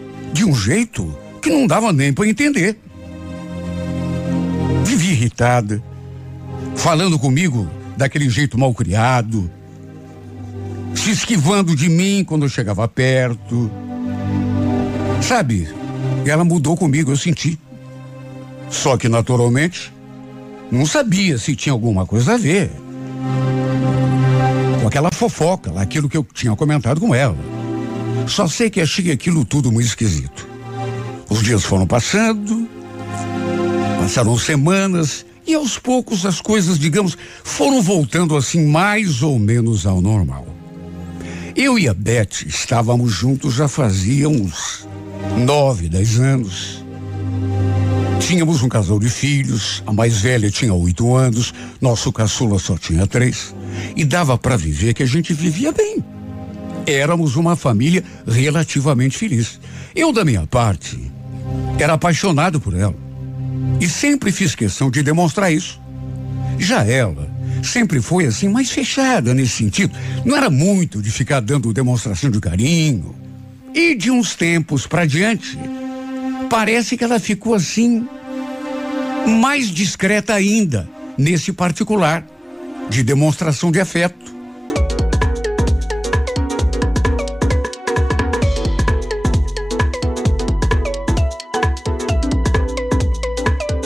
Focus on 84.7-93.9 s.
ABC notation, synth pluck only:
X:1
M:4/4
L:1/16
Q:"Swing 16ths" 1/4=131
K:F#m
V:1 name="Synth pluck"
c2 z4 G2 z2 G2 z B z2 | z4 z c2 z B2 z ^A z4 | c2 z4 G2 z2 G2 z B z2 | z4 z c2 z e2 z f z4 |
e2 z4 B2 z2 B2 z d z2 |]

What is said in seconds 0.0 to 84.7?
de um jeito que não dava nem para entender. Vivia irritada, falando comigo daquele jeito mal criado, se esquivando de mim quando eu chegava perto. Sabe, ela mudou comigo, eu senti. Só que naturalmente não sabia se tinha alguma coisa a ver com aquela fofoca, aquilo que eu tinha comentado com ela. Só sei que achei aquilo tudo muito esquisito. Os dias foram passando, passaram semanas e aos poucos as coisas, digamos, foram voltando assim mais ou menos ao normal. Eu e a Beth estávamos juntos já fazia uns nove, dez anos. Tínhamos um casal de filhos, a mais velha tinha oito anos, nosso caçula só tinha três. E dava para viver que a gente vivia bem éramos uma família relativamente feliz. Eu, da minha parte, era apaixonado por ela. E sempre fiz questão de demonstrar isso. Já ela sempre foi assim, mais fechada nesse sentido. Não era muito de ficar dando demonstração de carinho. E de uns tempos para diante, parece que ela ficou assim, mais discreta ainda, nesse particular, de demonstração de afeto.